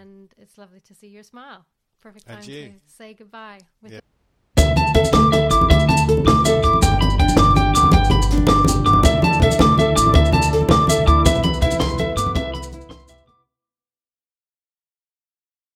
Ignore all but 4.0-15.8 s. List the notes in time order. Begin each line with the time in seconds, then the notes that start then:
4.57 D2 D3 E5, kick, closed hi-hat, muted conga, maracas
4.66 low conga
4.76 A5, closed hi-hat, high conga
4.87 maracas
4.94 A4 E5, kick, closed hi-hat, low conga
5.04 high conga, low conga, maracas
5.13 D2 A3 D6, snare, closed hi-hat, muted conga
5.22 low conga
5.32 A4 E5, closed hi-hat, high conga, maracas
5.51 A1 E4 D6, closed hi-hat, maracas
5.61 high conga, low conga
5.70 D2 D3 E5, kick, closed hi-hat, muted conga, low conga
5.80 maracas
5.89 A5, closed hi-hat, high conga, low conga
5.97 maracas
6.08 A4, closed hi-hat
6.17 high conga
6.25 D2 A3 D6, snare, closed hi-hat, muted conga, low conga
6.45 A4 E5, closed hi-hat, high conga, maracas
6.54 low conga
6.63 G#1 E4 D6, kick, closed hi-hat, maracas
6.73 high conga
6.82 G1 G2 G5, kick, closed hi-hat, muted conga, maracas
6.92 low conga
7.01 B5, closed hi-hat, high conga
7.10 maracas
7.19 D4 G5, kick, closed hi-hat
7.29 high conga, low conga, maracas
7.36 G1 G3 D6, snare, closed hi-hat, muted conga
7.46 low conga
7.56 G4 G5, closed hi-hat, high conga, maracas
7.74 D2 B3 D6, closed hi-hat, maracas
7.83 high conga, low conga
7.92 G1 G2 G5, kick, closed hi-hat, muted conga, low conga
8.04 maracas
8.10 B5, closed hi-hat, high conga, low conga
8.22 maracas
8.30 D4, snare, closed hi-hat
8.38 high conga
8.47 G1 D6, snare, closed hi-hat, muted conga, low conga
8.51 G3
8.64 G4, closed hi-hat, high conga, maracas
8.76 low conga
8.85 G1 B3 D6, closed hi-hat, maracas
8.93 high conga
9.03 D2 D3 D4 E4 A4 E5, kick, closed hi-hat, muted conga, maracas
9.13 low conga
9.22 A5, closed hi-hat, high conga
9.33 maracas
9.40 A4 E5, kick, closed hi-hat, low conga
9.49 high conga, low conga, maracas
9.59 D2 A3 D6, snare, closed hi-hat, muted conga
9.68 low conga
9.78 A4 E5, closed hi-hat, high conga, maracas
9.96 A1 E4 D6, closed hi-hat, maracas
10.06 high conga
10.14 D2 D3 E5, kick, closed hi-hat, muted conga, low conga
10.25 maracas
10.33 A5, closed hi-hat, high conga, low conga
10.42 maracas
10.53 A4, snare, closed hi-hat
10.61 high conga
10.69 D2 A3 D6, snare, closed hi-hat, muted conga, low conga
10.87 A4 E5, closed hi-hat, high conga, maracas
10.98 low conga
11.07 D2 E4 D6, kick, closed hi-hat, maracas
11.25 C2 C3 B3 B4 E5, kick, closed hi-hat, muted conga, maracas
11.35 low conga
11.43 B5, closed hi-hat, high conga, maracas
11.54 maracas
11.62 E4 E5, kick, closed hi-hat, low conga, maracas
11.71 high conga, maracas
11.80 C2 E3 C6, snare, closed hi-hat, muted conga, low conga
11.89 low conga, maracas
11.98 A4 E5, closed hi-hat, high conga, maracas
12.10 low conga
12.16 G2 B3 D6, closed hi-hat, maracas
12.26 high conga, low conga
12.35 C2 C3 E5, kick, closed hi-hat, muted conga, low conga, maracas
12.54 B5, closed hi-hat, high conga
12.63 maracas
12.72 E4, closed hi-hat, high conga, maracas
12.81 maracas
12.89 C2 E3 C6, snare, closed hi-hat, high conga
13.00 maracas
13.08 G4 E5, closed hi-hat, low conga, maracas
13.26 C2 B3 D6, closed hi-hat, low conga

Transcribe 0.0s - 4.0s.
And it's lovely to see your smile. Perfect time to say goodbye with yeah.